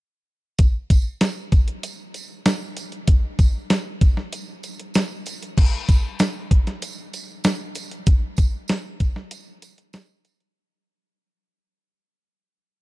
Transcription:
0.59 kick, closed hi-hat, tambourine
0.90 kick, closed hi-hat, tambourine
1.21 snare, closed hi-hat, tambourine
1.52 kick, closed hi-hat, tambourine
1.68 closed hi-hat
1.83 closed hi-hat, tambourine
2.14 closed hi-hat, tambourine
2.46 snare, closed hi-hat, tambourine
2.77 closed hi-hat, tambourine
2.92 closed hi-hat
3.08 kick, closed hi-hat, tambourine
3.39 kick, closed hi-hat, tambourine
3.70 snare, closed hi-hat, tambourine
4.01 kick, closed hi-hat, tambourine
4.17 snare
4.32 closed hi-hat, tambourine
4.63 closed hi-hat, tambourine
4.80 closed hi-hat
4.94 snare, closed hi-hat, tambourine
5.26 closed hi-hat, tambourine
5.43 closed hi-hat
5.57 kick, crash, tambourine
5.88 kick, closed hi-hat, tambourine
6.19 snare, closed hi-hat, tambourine
6.51 kick, closed hi-hat
6.67 snare, closed hi-hat
6.82 closed hi-hat, tambourine
7.13 closed hi-hat, tambourine
7.44 snare, closed hi-hat, tambourine
7.75 closed hi-hat, tambourine
7.91 closed hi-hat
8.06 kick, closed hi-hat, tambourine
8.37 kick, closed hi-hat, tambourine
8.68 snare, closed hi-hat, tambourine
9.00 kick, closed hi-hat, tambourine
9.16 snare
9.31 closed hi-hat, tambourine
9.62 closed hi-hat, tambourine
9.78 closed hi-hat
9.93 snare, closed hi-hat, tambourine
10.25 closed hi-hat, tambourine
10.40 closed hi-hat

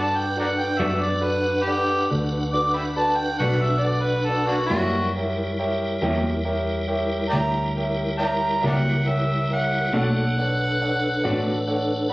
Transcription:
Already playing: G2 D4 F#4 A4 B4 D5 F#5 A5
0.17 G5
0.36 F#4 A4 A#4 B4 D5 F#5
0.59 G5
0.78 F#2 G3 B3 D4 F#4 A4 B4 D5 E5
1.01 D5
1.21 F#4 A4 B4 D5
1.63 G4 A4 B4 D5 F#5
2.10 D2 F#4 A4 B4 D5
2.53 F#4 A4 B4 D5 D6
2.74 E5 G5 B5
2.96 F#4 A4 B4 D5 A5
3.16 G5
3.39 B1 G3 B3 D4 F#4 A4 B4 D5 F#5
3.62 E5
3.80 D5
3.84 F#4 A4 B4 D5
4.02 B4
4.25 A4 D5
4.29 F#4 A4 B4
4.47 A#3 D4 F#4
4.66 F#3 A#3 E4 F#4 A#4
4.71 F#2 G3 E4 G4 A#4 C#5 E5
5.16 G4 A#4 C#5 E5
5.59 G4 A#4 C#5 E5
6.01 E2 F#3 A#3 E4 G4 A#4 C#5 E5
6.45 G4 A#4 C#5 E5
6.88 G4 A#4 C#5 E5
7.30 D2 G4 A#4 C#5 D5 E5 G5 A#5
7.76 G4 A#4 C#5 E5
8.18 G4 A#4 C#5 D5 E5 G5 A#5
8.61 C#2 E4 G4 A#4 C#5 E5
8.65 F#3 A#3 A#4 D5 F#5
9.06 G4 A#4 C#5 E5
9.51 G4 A#4 C#5 E5 F#5
9.93 B1 B2 A3 A#3 D4 D#4 F#4 A4 C#5 D5 F#5
10.38 D4 A4 B4 C#5 D5 F#5
10.81 A4 C#5 D5 F#5
11.24 A1 B2 A3 D4 F#4 A4 C#5 D5 F#5
11.67 A4 C#5 D5 F#5
12.08 A4 C#5 D5 F#5

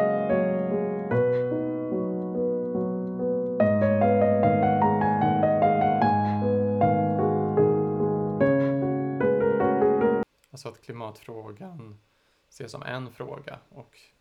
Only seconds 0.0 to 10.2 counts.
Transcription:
Already playing: C#3 F#3 G#3 F#4 D#5 F5 F#5
0.30 F#3 C#5
0.72 G#3
1.11 B2 B4
1.51 D#4
1.92 F#3
2.35 B3
2.74 F#3
3.19 B3
3.60 G#2 D#5
3.82 C#5
4.01 B3 F5
4.21 D#5
4.43 D#3 F5
4.62 F#5
4.81 G#3 A#5
5.01 G#5
5.21 D#3 F#5
5.43 D#5
5.62 G#3 F5
5.81 F#5
6.02 G#2 G#5
6.42 B3
6.81 D#3 F5
7.19 G#3 F#4
7.57 D#3 G#4
8.00 G#3
8.41 C#3 C#5
8.82 F#4
9.20 G#3 B4
9.40 A#4
9.60 C#4 F#4
9.81 G#4
10.01 G#3 A#4

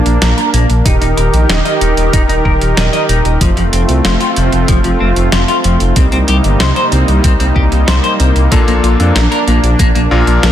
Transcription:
Already playing: A#3 D4
0.06 A#1, closed hi-hat
0.22 A#1 A#4, snare, closed hi-hat
0.37 A#4, closed hi-hat
0.54 A#1 A#3, closed hi-hat
0.70 A#1, closed hi-hat
0.85 D#1 D#3 D#4 G4 A#4, kick, closed hi-hat
1.01 D#1 D#4, closed hi-hat
1.17 D#1 A#4, closed hi-hat
1.33 A#1, closed hi-hat
1.49 D#1 D#5, snare, closed hi-hat
1.65 D#5, closed hi-hat
1.81 D#1 D#4, closed hi-hat
1.97 D#1, closed hi-hat
2.13 D#1 D#4, kick, closed hi-hat
2.29 D#1 D#4, closed hi-hat
2.45 D#1 A#4, kick
2.61 D#1, closed hi-hat
2.77 D#1 D#5, snare, closed hi-hat
2.93 D#5, closed hi-hat
3.09 D#1 D#4, closed hi-hat
3.25 D#1, closed hi-hat
3.41 F1 F3 A3 C4 F4, kick, closed hi-hat
3.57 F1 F3, closed hi-hat
3.73 F1 C4, closed hi-hat
3.89 C2, closed hi-hat
4.05 F1 F4, snare, closed hi-hat
4.20 F4, closed hi-hat
4.36 F1 F3, closed hi-hat
4.52 F1, closed hi-hat
4.68 F1 F3, kick, closed hi-hat
4.84 F1 F3, closed hi-hat
5.00 F1 C4
5.16 F1, closed hi-hat
5.32 F1 F4, snare, closed hi-hat
5.48 F4, closed hi-hat
5.64 F1 F3, closed hi-hat
5.80 F1, closed hi-hat
5.96 C2 C3 G3 A#3 C4 D#4, kick, closed hi-hat
6.12 C2 C4, closed hi-hat
6.28 C2 G4, closed hi-hat
6.44 G1, closed hi-hat
6.60 C2 C5, snare, closed hi-hat
6.76 C5, closed hi-hat
6.92 C2 C4, closed hi-hat
7.08 C2, closed hi-hat
7.24 C2 C4, kick, closed hi-hat
7.40 C2 C4, closed hi-hat
7.56 C2 G4, kick
7.72 C2, closed hi-hat
7.87 C2 C5, snare, closed hi-hat
8.04 C5, closed hi-hat
8.20 C2 C4, closed hi-hat
8.36 C2, closed hi-hat
8.51 A#1 A#2 A#3 D4 F4 A4, kick, closed hi-hat
8.67 A#1 A#3, closed hi-hat
8.83 A#1 F4, closed hi-hat
9.00 F2 A#2 A#3 D4 F4 A4, closed hi-hat
9.15 A#1 A#4, snare, closed hi-hat
9.32 A#4, closed hi-hat
9.47 A#1 A#3, closed hi-hat
9.63 A#1, closed hi-hat
9.79 A#1 A#3, kick, closed hi-hat
9.95 A#1 A#3, closed hi-hat
10.11 A#1 A#2 A#3 D4 F4 A#4
10.27 A#1, closed hi-hat
10.43 A#1 A#4, snare, closed hi-hat

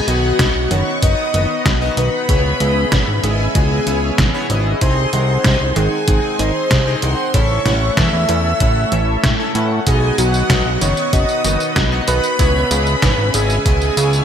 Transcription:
Already playing: B3 B4 D#5 F#5
0.08 B1 D#3 B3 D#4 F#4 F#5, closed hi-hat
0.39 B1 F#3 B3 D#4 F#4 D#5, kick, snare, closed hi-hat
0.55 B1
0.71 F#1 D#3 B3 D#4 F#4 C#5 F#5 C#6, closed hi-hat
1.02 F#1 B2 B3 D#4 F#4 D#5 F#5 D#6, kick, closed hi-hat
1.34 F#1 D#3 B3 D#4 F#4 D#5, closed hi-hat
1.66 B1 F#3, kick, snare, closed hi-hat
1.82 B3 D#4 F#4 D#5
1.97 B1 D#3 B3 D#4 F#4 B4 F#5 B5, closed hi-hat
2.29 C#2 B2 B3 C#4 E4 G#4 C#5 E5, kick, closed hi-hat
2.60 C#2 C#3 B3 E4 G#4 D#5, closed hi-hat
2.92 G#1 E3 B3 E4 G#4 C#5, kick, snare, closed hi-hat
3.08 G#1
3.23 G#1 C#3 B3 E4 G#4 D#5 G#5, closed hi-hat
3.55 C#2 B2 B3 E4 G#4 D#5 G#5, kick, closed hi-hat
3.86 C#2 C#3 B3 E4 G#4 C#5, closed hi-hat
4.18 G#1 E3, kick, snare, closed hi-hat
4.34 B3 E4 G#4 C#5
4.50 G#1 C#3 B3 E4 G#4 D#5, closed hi-hat
4.81 C2 C3 C4 D#4 G#4 C5 D#5 C6, kick, closed hi-hat
5.13 C2 D#3 C4 D#4 G#4 C5 F#5 C6, closed hi-hat
5.44 C2 G#3 C4 D#4 G#4 D#5, kick, snare, closed hi-hat
5.60 C2
5.76 G#1 D#3 C4 D#4 G#4 F#5 G#5, closed hi-hat
6.08 G#1 C3 C4 D#4 G#4 F#5 G#5, kick, closed hi-hat
6.39 G#1 D#3 C4 D#4 G#4 C5 D#5 C6, closed hi-hat
6.71 C2 G#3, kick, snare, closed hi-hat
6.87 C4 D#4 G#4 D#5
7.02 C2 D#3 C4 D#4 G#4 C5 F#5 C6, closed hi-hat
7.34 A1 C#3 A3 C#4 E4 A4 C#5 E5 C#6, kick, closed hi-hat
7.66 A1 E3 C#4 E4 A4 F#5, snare, closed hi-hat
7.97 E2 A3 C#4 E4 A4 E5 E6, kick, snare, closed hi-hat
8.13 E2
8.29 E2 E3 C#4 E4 A4 F#5, closed hi-hat
8.60 A1 C#3 C#4 E4 A4 F#5, kick, closed hi-hat
8.92 A1 E3 C#4 E4 A4 E5, closed hi-hat
9.24 A2 A3, kick, snare, closed hi-hat
9.39 C#4 E4 A4 E5
9.55 A2 E3 C#4 E4 A4 F#5, closed hi-hat
9.87 B1 B2 B3 D#4 F#4 G#4 B4 D#5 F#5 G#5, kick, closed hi-hat, tambourine
10.18 B1 D#3 B3 D#4 F#4 F#5, closed hi-hat, tambourine
10.34 tambourine
10.50 B1 F#3 B3 D#4 F#4 D#5, kick, snare, closed hi-hat, tambourine
10.66 B1
10.81 F#1 D#3 B3 D#4 F#4 C#5 F#5 C#6, closed hi-hat, tambourine
10.97 tambourine
11.13 F#1 B2 B3 D#4 F#4 D#5 F#5 D#6, kick, closed hi-hat, tambourine
11.29 tambourine
11.44 F#1 D#3 B3 D#4 F#4 D#5, closed hi-hat, tambourine
11.60 tambourine
11.76 B1 F#3, kick, snare, closed hi-hat, tambourine
11.92 B3 D#4 F#4 D#5
12.08 B1 D#3 B3 D#4 F#4 B4 F#5 B5, closed hi-hat, tambourine
12.23 tambourine
12.39 C#2 B2 B3 C#4 E4 G#4 C#5 E5, kick, closed hi-hat, tambourine
12.71 C#2 C#3 B3 E4 G#4 D#5, closed hi-hat, tambourine
12.87 tambourine
13.02 G#1 E3 B3 E4 G#4 C#5, kick, snare, closed hi-hat, tambourine
13.18 G#1
13.34 G#1 C#3 B3 E4 G#4 D#5 G#5, closed hi-hat, tambourine
13.50 tambourine
13.66 C#2 B2 B3 E4 G#4 D#5 G#5, kick, closed hi-hat, tambourine
13.82 tambourine
13.97 C#2 C#3 B3 E4 G#4 C#5, closed hi-hat, tambourine
14.13 tambourine

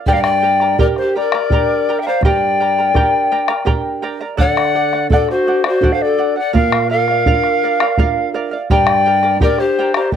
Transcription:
0.06 G2 G4 A#4 D5 G5 A#5, bombo low
0.13 D5 F5
0.20 D5 G5, bombo rim
0.42 A#4 D5 G5 A#5
0.60 A#4 D5 A#5, bombo rim
0.78 D4 G4 A#4 D5 G5 A#5, bombo low
0.96 C5, bombo rim
1.01 G4
1.16 A#4 D5 G5 A#5
1.32 A#4 D5 A#5, bombo rim
1.50 D4 G4 A#4 D5 G5 A#5, bombo low
1.89 A#4 D5 G5 A#5
1.99 E5 G5
2.06 A#4 C5 D5 F5 A#5
2.21 G2 G4 G5, bombo rim, bombo low
2.25 A#4 D5 A#5
2.60 A#4 D5 G5 A#5
2.78 A#4 D5 A#5
2.94 D4 G4 A#4 D5 G5 A#5, bombo rim, bombo low
3.31 A#4 D5 G5 A#5
3.48 A#4 D5 A#5, bombo rim
3.65 D4 G4 A#4 D5 G5 A#5, bombo rim, bombo low
4.02 A#4 D5 G5 A#5
4.21 A#4 D5 A#5
4.37 D3 A4 D5 F#5, bombo low
4.57 bombo rim
4.75 A4 D5 F#5
4.93 D5 F#5, bombo rim
5.10 D4 F#4 A4 D5 F#5, bombo low
5.29 F#4 C5, bombo rim
5.47 A4 D5 F#5
5.64 C5 D5 F#5, bombo rim
5.68 F#4
5.81 D4 F#4 A4 D5 F#5, bombo low
5.92 C5 F5
6.02 A4 D5
6.18 A4 D5 F#5
6.36 D5 F#5
6.53 A#2 A#4 D5 F5, bombo low
6.72 bombo rim
6.90 A#4 D5 F5
7.08 D5 F5, bombo rim
7.26 D4 F4 A#4 D5 F5, bombo low
7.44 bombo rim
7.63 A#4 D5 F5
7.80 D5 F5, bombo rim
7.98 D4 F4 A#4 D5 F5, bombo low
8.34 A#4 D5 F5
8.51 D5 F5
8.70 G2 G4 A#4 D5 G5 A#5, bombo low
8.87 bombo rim
9.06 A#4 D5 G5 A#5
9.23 A#4 D5 A#5, bombo rim
9.40 D4 G4 A#4 D5 G5 A#5, bombo low
9.58 G4 C5, bombo rim
9.79 A#4 D5 G5 A#5
9.94 G4 A#4 C5 D5 A#5, bombo rim
10.12 D4 G4 A#4 D5, bombo low

